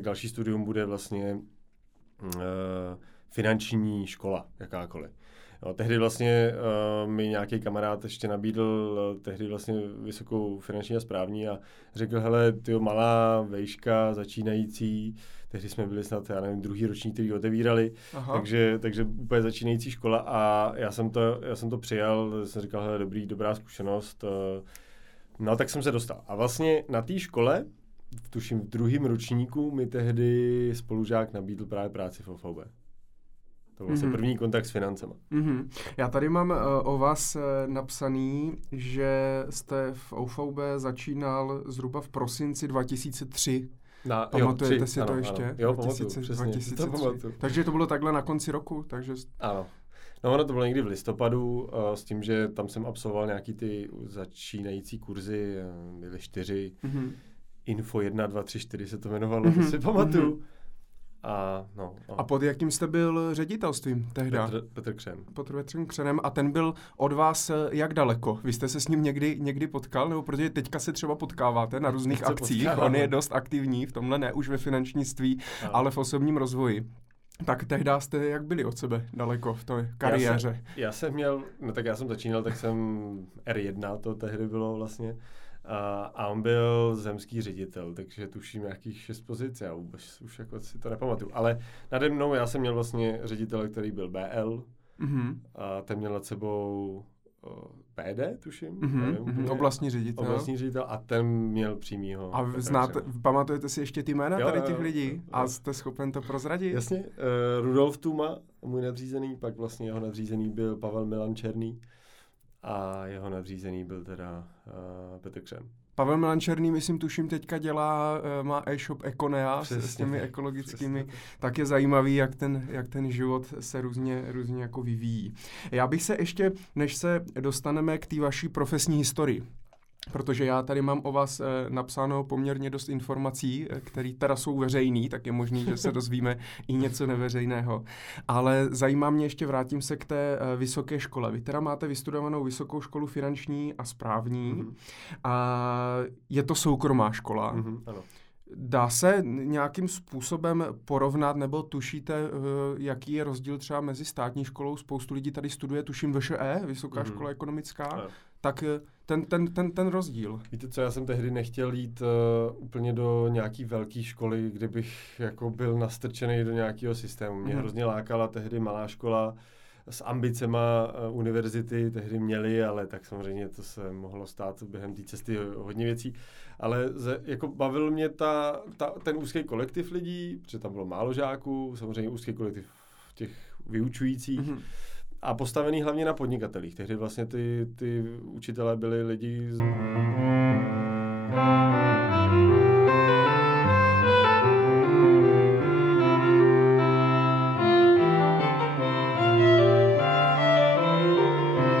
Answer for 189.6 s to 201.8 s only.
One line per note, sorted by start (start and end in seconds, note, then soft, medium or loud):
189.60 189.75 A#2 medium
189.76 189.97 A2 medium
189.96 190.14 A#2 medium
190.15 190.54 C3 medium
190.53 191.31 A2 medium
191.32 191.72 C3 medium
191.32 191.69 C4 medium
191.71 191.93 B2 medium
191.71 192.10 D4 medium
191.91 192.10 A2 medium
192.10 192.51 G2 medium
192.10 192.29 E4 medium
192.30 192.48 F4 medium
192.49 192.88 B2 medium
192.49 192.89 G4 medium
192.87 193.27 C3 medium
192.87 193.09 C5 medium
193.08 193.28 B4 medium
193.26 193.66 D3 medium
193.26 193.65 A4 medium
193.64 194.05 G2 medium
193.64 194.04 C5 medium
194.03 194.42 A2 medium
194.03 194.26 B4 medium
194.24 194.43 A4 medium
194.43 194.51 B2 medium
194.43 194.85 G4 medium
194.63 194.84 C3 medium
194.83 195.04 D3 medium
194.83 195.21 F4 medium
195.03 195.23 C3 medium
195.21 195.62 B2 medium
195.21 195.59 G4 medium
195.60 195.99 D3 medium
195.60 196.02 F4 medium
196.00 197.56 C3 medium
196.00 196.19 E4 medium
196.20 196.41 F4 medium
196.40 196.80 G4 medium
196.79 197.59 E4 medium
197.58 197.97 A2 medium
197.58 197.96 F4 medium
197.58 197.97 F4 medium
197.99 198.40 E3 medium
197.99 198.19 E4 medium
197.99 198.39 G4 medium
198.19 198.27 D4 medium
198.38 198.80 D3 medium
198.38 198.78 C4 medium
198.38 198.48 A4 medium
198.59 198.67 A#4 medium
198.78 199.17 C3 medium
198.78 199.20 E4 medium
198.78 199.17 C5 medium
199.18 199.96 A#2 medium
199.18 199.58 F4 medium
199.18 199.38 F5 medium
199.40 199.60 E5 medium
199.58 199.97 G4 medium
199.58 200.01 D5 medium
199.97 200.75 D3 medium
199.97 200.39 C4 medium
199.97 200.37 F5 medium
200.38 200.79 D4 medium
200.38 200.58 E5 medium
200.57 200.77 D5 medium
200.77 201.16 E3 medium
200.77 200.97 E4 medium
200.77 201.19 C5 medium
200.98 201.16 F4 medium
201.16 201.58 D3 medium
201.16 201.24 G4 medium
201.16 201.55 A#4 medium
201.37 201.45 F4 medium
201.56 201.80 C3 medium
201.56 201.80 E4 medium
201.56 201.80 C5 medium